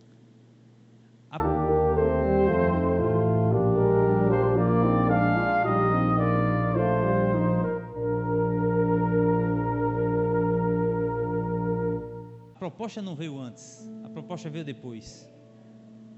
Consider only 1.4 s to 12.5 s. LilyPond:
<<
  \new Staff \with { instrumentName = "Trumpet" } { \time 4/4 \key bes \major \tempo 4 = 106 g'4 c''2~ c''8 r8 | r8 bes'4 c''8 d''4 f''4 | ees''4 d''4 c''4. bes'8 | bes'1~ |
bes'1 | }
  \new Staff \with { instrumentName = "French horn" } { \time 4/4 \key bes \major ees'8 bes'8 a'8 g'8 f'8 ees'8 f'4 | g'2 f'8 ees'8 d'8 f'8 | g'8 ees'4. f'8 r8 ees'8 r8 | d'1~ |
d'1 | }
  \new Staff \with { instrumentName = "Trumpet" } { \time 4/4 \key bes \major d'4 c'4 c'4 f'4 | d'4 d'4 bes8 c'8 d'4 | ees'8 r8 f'4 f'4 ees'8 r8 | bes'1~ |
bes'1 | }
  \new Staff \with { instrumentName = "Trombone" } { \clef bass \time 4/4 \key bes \major bes4 a8 g8 a8 a4. | bes8 aes8 g8 f8 bes4 aes4 | g8 c'8 bes8 r8 a8 g8 f8 r8 | f1~ |
f1 | }
  \new Staff \with { instrumentName = "Bass trombone" } { \clef bass \time 4/4 \key bes \major ees,2 f,4 a,,4 | bes,,1 | bes,,2.~ bes,,8 r8 | bes,,1~ |
bes,,1 | }
>>